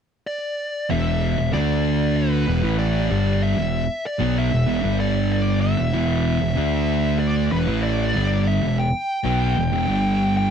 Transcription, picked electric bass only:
0.91 E1
1.38 E1
1.53 D2
2.48 E1
2.63 A1
3.10 G1
3.57 E1
4.20 B1
4.52 E1
4.68 E1
4.84 G1
5.79 E1
5.94 E1
6.41 E1
6.57 D2
7.52 E1
7.67 A1
8.16 G1
8.63 E1
9.24 B1
9.57 E1
9.72 E1
9.88 G1

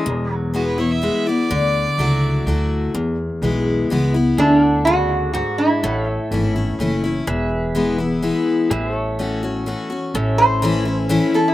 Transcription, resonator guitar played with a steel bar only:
Already playing: G#3
0.33 F#3
4.40 D4
4.85 F#4
5.33 F#4
5.58 E4
10.38 C5
11.35 A4
11.48 E4

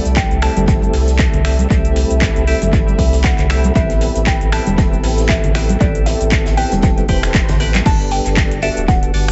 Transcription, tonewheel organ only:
Already playing: A3 C4 E4 G4 A4
0.42 A3 C4 E4 G4 A4
1.45 A3 C4 E4 G4 A4
1.70 A3 C4 E4 G4 A4
2.47 A3 C4 E4 G4 A4
3.50 A3 C4 E4 G4 A4
3.75 B3 C4 E4 G4 A4
4.52 B3 C4 E4 G4 A4
5.55 B3 C4 E4 G4 A4
5.80 B3 C4 E4 G4 A4
6.57 B3 C4 E4 G4 A4
7.09 C4 E4 G4 B4 C5
7.60 B3 C4 E4 G4 B4
7.86 B3 D4 G4 A4
8.62 B3 D4 F#4 G4 A4
9.14 B3 D4 F#4 G4 D5

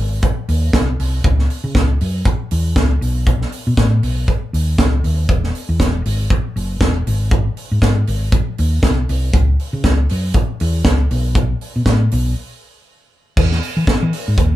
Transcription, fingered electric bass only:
Already playing: G#1
0.48 D#2
0.74 C2
1.00 C2
1.24 C#2
1.64 C#3
1.75 C#2
2.01 F#2
2.52 E2
2.76 C#2
3.01 B1
3.67 B2
3.78 A2
4.03 B1
4.53 D#2
4.79 C#2
5.04 D#2
5.29 E1
5.69 E2
5.80 E1
6.05 G#1
6.56 F#1
6.81 E1
7.07 G#1
7.71 G#2
7.82 G#2
8.08 G#1
8.59 D#2
8.83 C2
9.09 C2
9.34 C#2
9.73 C#3
9.84 C#2
10.11 F#2
10.61 E2
10.85 C#2
11.11 B1
11.76 B2
11.86 A2
12.12 B1
13.38 E2
13.77 E3
14.03 E3
14.28 G#2
14.38 D#2

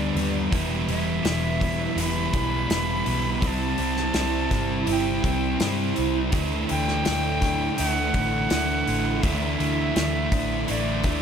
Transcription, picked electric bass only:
Already playing: D2
0.15 D#2
0.53 E1
0.88 E1
1.25 E1
1.97 E1
2.34 B1
2.70 E1
3.07 B1
3.42 C2
3.79 C2
4.15 C2
4.51 G1
4.88 G1
5.24 C2
5.61 G2
5.98 C2
6.33 D2
6.71 D2
7.07 D2
7.80 D2
8.14 A1
8.51 D2
8.88 A1
9.24 D2
9.60 D2
9.96 D2
10.32 A1
10.70 A1
11.04 D2

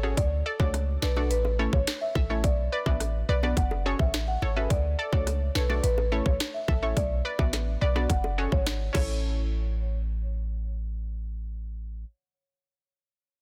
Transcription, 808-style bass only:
Already playing: G#1
0.17 D2
0.60 C#2
1.02 B1
1.31 A1
1.73 A1
2.15 A1
2.44 B1
2.86 A1
3.29 B1
3.57 F#1
3.99 A1
4.42 G#1
4.70 D2
5.13 C#2
5.55 B1
5.84 A1
6.26 A1
6.68 A1
6.97 B1
7.39 A1
7.82 B1
8.10 F#1
8.52 G#1
8.95 A1

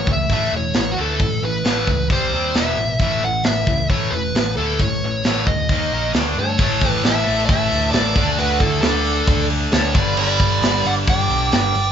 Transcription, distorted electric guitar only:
0.08 A2 E3
0.31 A2 E3 A3
0.53 A2 E3
0.75 A2 E3
0.97 A2 E3 A3
1.20 A2 E3
1.43 A2 E3
1.65 A2 E3 A3
1.89 A2 E3
2.11 C3 G3 C4
2.33 C3 G3 C4
2.56 E2 B2 E3
2.79 E2 B2
3.01 A2 E3 A3
3.23 A2 E3
3.45 A2 E3
3.68 A2 E3
3.90 A2 E3 A3
4.12 A2 E3
4.35 A2 E3
4.57 A2 E3 A3
4.80 A2 E3
5.04 A2 E3
5.25 A2 E3 A3
5.48 A2 E3
5.71 D#3 A#3 D#4
5.93 D#3 A#3 D#4
6.15 D3 A3 D4
6.38 D3 A3
6.59 A2 E3 A3
8.16 D3 A3 D4
9.94 G2 D3 G3

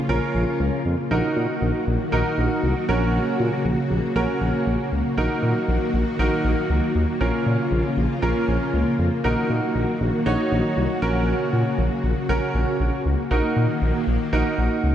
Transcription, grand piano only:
0.09 C#4 F4 A#4
1.11 D#4 F#4 A#4
2.12 D#4 F#4 A#4
2.89 C#4 F#4 A#4
4.16 C#4 F#4 A#4
5.18 D#4 F#4 A#4
6.19 D#4 F#4 A#4
7.21 C#4 F4 A#4
8.22 C#4 F4 A#4
9.24 D#4 F#4 A#4
10.26 D#4 F#4 C#5
11.02 C#4 F#4 A#4
12.29 C#4 F#4 A#4
13.31 D#4 F#4 A#4
14.33 D#4 F#4 A#4

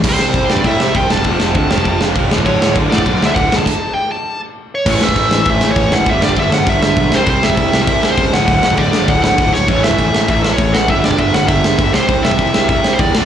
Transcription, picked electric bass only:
0.03 C2
0.21 C2
0.35 C2
0.51 G2
0.65 A2
0.81 C3
0.95 C2
1.10 E1
1.25 F1
1.41 F1
1.55 D2
1.72 F1
1.85 F1
2.02 F1
2.16 E1
2.31 D1
2.46 D1
2.62 D1
2.76 D1
2.90 A1
3.06 B1
3.20 D2
3.36 D1
3.49 A1
4.86 A1
5.02 A1
5.16 A1
5.31 A1
5.46 A1
5.76 A1
5.91 F#1
6.06 G1
6.22 G1
6.37 G1
6.51 G1
6.67 G1
6.97 B1
7.13 C2
7.27 C2
7.43 C2
7.57 C2
7.73 C2
7.87 C2
8.18 C#2
8.32 D1
8.48 D1
8.63 D1
8.78 D1
8.94 D1
9.08 D1
9.38 D1
9.54 D1
9.68 A1
9.85 A1
9.98 A1
10.14 A1
10.29 A1
10.59 A1
10.75 A1
10.89 G1
11.04 G1
11.18 G1
11.34 G1
11.48 G1
11.79 G1
11.94 C2
12.08 C2
12.25 C2
12.39 C2
12.54 C2
12.69 C2
12.99 E2
13.16 D1

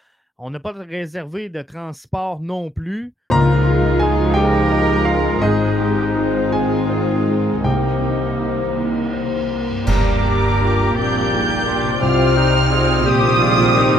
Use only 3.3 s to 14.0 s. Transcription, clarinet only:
3.33 A#4
4.03 G#4
4.36 G4
5.06 F4
5.43 D#4
6.54 G#4
7.65 G4
9.88 G4
10.97 D4
11.32 D#4
11.67 F4
12.01 G4
12.36 D#4
12.71 G#4
13.06 G4

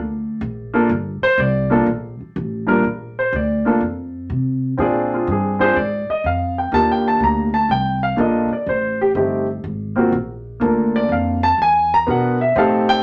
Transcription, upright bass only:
Already playing: D2
0.41 A#1
0.89 G1
1.22 muted upright bass stroke
1.38 C2
1.86 A#1
2.20 muted upright bass stroke
2.36 A1
2.84 A#1
3.33 D2
3.81 F2
4.30 C3
4.78 A#2
5.27 G2
5.76 G#2
6.09 muted upright bass stroke
6.24 F2
6.72 D#2
7.20 D2
7.69 C2
8.18 A#1
8.51 muted upright bass stroke
8.66 A1
9.15 G1
9.64 G#1
10.12 A#1
10.61 D2
11.09 F2
11.58 E2
12.07 B2
12.55 A2

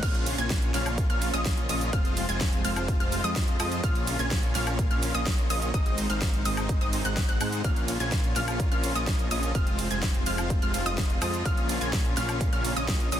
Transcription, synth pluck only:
0.03 F6
0.38 G#6
0.74 F6
1.10 F6
1.34 D#6
1.69 D#6
1.93 F6
2.29 G#6
2.64 F6
3.00 F6
3.24 D#6
3.60 D#6
3.84 F6
4.19 G#6
4.55 F6
4.91 F6
5.15 D#6
5.50 D#6
5.74 D#6
6.10 F6
6.45 D#6
6.81 D#6
7.05 F#6
7.29 F#6
7.41 F#6
7.65 F6
8.00 G#6
8.36 F6
8.72 F6
8.95 D#6
9.31 D#6
9.55 F6
9.91 G#6
10.26 F6
10.62 F6
10.86 D#6
11.22 D#6
11.46 F6
11.81 G#6
12.17 F6
12.53 F6
12.77 D#6
13.12 D#6

